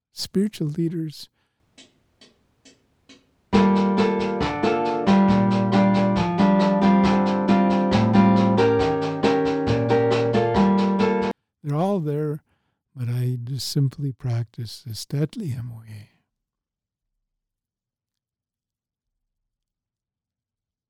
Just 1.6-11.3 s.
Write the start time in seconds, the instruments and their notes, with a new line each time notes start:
1.78 closed hi-hat
2.21 closed hi-hat
2.65 closed hi-hat
3.09 closed hi-hat
3.53 nylon-string guitar G3 A#3 F4 A4, kick, cross-stick, snare
3.75 snare
3.97 nylon-string guitar A#3 F4 A4, snare
4.19 kick, snare
4.41 nylon-string guitar D3, kick, cross-stick, snare
4.63 nylon-string guitar A#3 F4 A4, snare
4.85 snare
5.06 nylon-string guitar G3 D4 F4, kick, cross-stick, snare
5.28 nylon-string guitar A#2, kick, snare
5.50 snare
5.72 nylon-string guitar G3 D4 F4, cross-stick, snare
5.94 kick, snare
6.15 nylon-string guitar F3, kick, snare
6.38 nylon-string guitar G3 D4 F4, snare
6.59 cross-stick, snare
6.81 nylon-string guitar G3 C4 F4, kick, snare
7.03 nylon-string guitar D3, kick, cross-stick, snare
7.25 snare
7.48 nylon-string guitar G3 C4 F4, snare
7.69 kick, snare
7.91 nylon-string guitar A2, kick, cross-stick, snare
8.13 nylon-string guitar G3 C4 F4, snare
8.36 snare
8.57 nylon-string guitar C#4 G4 A#4, kick, cross-stick, snare
8.79 nylon-string guitar D#3, kick, snare
9.01 snare
9.23 nylon-string guitar C#4 G4 A#4, cross-stick, snare
9.45 kick, snare
9.66 nylon-string guitar A#2, kick, snare
9.89 nylon-string guitar C#4 G4 A#4, snare
10.10 cross-stick, snare
10.33 nylon-string guitar A#3 F4 A4, kick, snare
10.54 nylon-string guitar G3, kick, cross-stick, snare
10.77 snare
10.99 nylon-string guitar A#3 F4 A4, snare
11.21 kick, snare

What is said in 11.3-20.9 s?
They're all there, but I just simply practice the St'át'imc way.